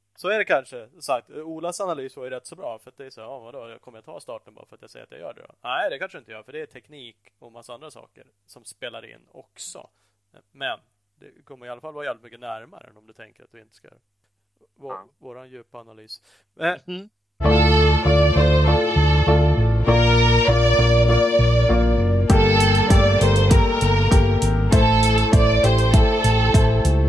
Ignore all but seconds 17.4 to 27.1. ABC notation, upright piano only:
X:1
M:4/4
L:1/8
Q:1/4=99
K:Dm
V:1 name="Upright piano"
[A,EFd]2 [A,Fd] [A,Fd] [A,Fd]2 [A,Fd]2 | [B,Fd]2 [B,Fd] [B,Fd] [B,Fd]2 [B,Fd]2 | [B,GA]2 [A,GA] [A,GB] [B,GB]2 [B,GB]2 | [A,Ec]2 [A,Ec] [A,EG] [A,Ec]2 [A,Ec]2 |]
V:2 name="Upright piano" clef=bass
A,,3 z4 z | z8 | [G,,D,]3 z4 z | [A,,E,]3 z4 z |]